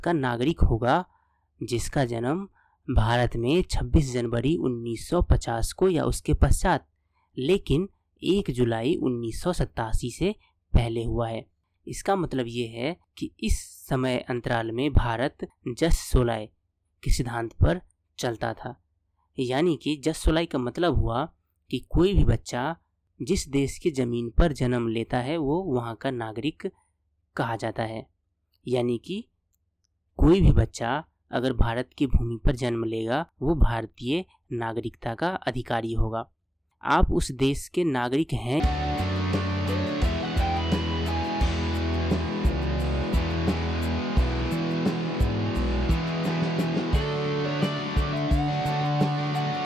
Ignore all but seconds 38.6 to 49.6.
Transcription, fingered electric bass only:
\new Staff \with { instrumentName = "Fingered electric bass" } { \clef bass \time 4/4 \key e \dorian \tempo 4 = 87 d,8 fis,4. e,16 r16 e,4. | e,4. cis,4 e,4. | b,,8 e4 gis,8 b,,8 e4. | \key d \lydian d4. d8 d8 d4. | }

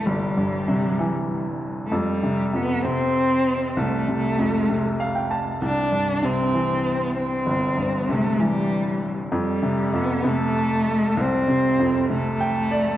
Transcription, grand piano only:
<<
  \new Staff \with { instrumentName = "Grand piano" } { \time 6/8 \key f \lydian \tempo 4. = 65 r2. | r2. | r2 f''16 g''16 a''8 | r2. |
r2. | r2. | r2 g''8 d''8 | }
  \new Staff \with { instrumentName = "Grand piano" } { \clef bass \time 6/8 \key f \lydian <g,, e>8 g,8 c8 e4. | f,8 c8 f,8 c4. | c,8 c8 f,8 c4. | c,8 g,8 c8 e4. |
g,,8 g,8 c8 e4. | f,8 c8 f,8 c4. | c,8 c8 f,8 c4. | }
>>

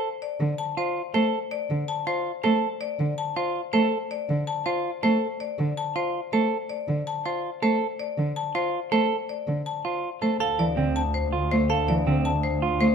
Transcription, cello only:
\new Staff \with { instrumentName = "Cello" } { \clef bass \time 7/8 \key d \minor \tempo 4 = 162 r4 d8 r4. a8 | r4 d8 r4. a8 | r4 d8 r4. a8 | r4 d8 r4. a8 |
r4 d8 r4. a8 | r4 d8 r4. a8 | r4 d8 r4. a8 | r4 d8 r4. a8 |
r8 e8 d8 r4. a8 | r8 e8 d8 r4. a8 | }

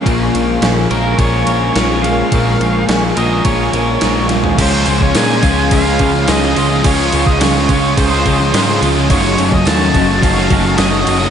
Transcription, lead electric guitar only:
\new Staff \with { instrumentName = "Lead electric guitar" } { \time 4/4 \key des \major \tempo 4 = 106 r4. bes'8 des''4 des''8 f''8~ | f''4 r8 ees''8 des''4. r8 | c''8. des''16 aes''4 f''4 ees''4 | des''8. ees''16 des''4 c''4. r8 |
des''8. ees''16 a''4 f''4 ees''4 | }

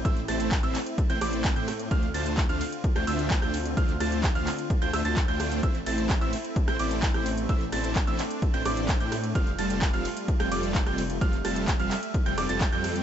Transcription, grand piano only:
\new Staff \with { instrumentName = "Grand piano" } { \time 4/4 \key a \minor \tempo 4 = 129 e'''16 r16 a'''8 r16 e'''16 r8. g'''16 d'''8. g'''16 r8 | f'''16 r16 a'''8 r16 f'''16 r8. g'''16 e'''8. g'''16 r8 | f'''16 r16 a'''8 r16 f'''16 r8. g'''16 e'''16 a'''16 r16 g'''8. | e'''16 r16 a'''8 r16 e'''16 r8. g'''16 d'''8. g'''16 r8 |
e'''16 r16 a'''8 r16 e'''16 r8. g'''16 d'''8. g'''16 r8 | f'''16 r16 a'''8 r16 f'''16 r8. g'''16 d'''8. g'''16 r8 | f'''16 r16 a'''8 r16 f'''16 r8. g'''16 d'''16 a'''16 r16 g'''8. | }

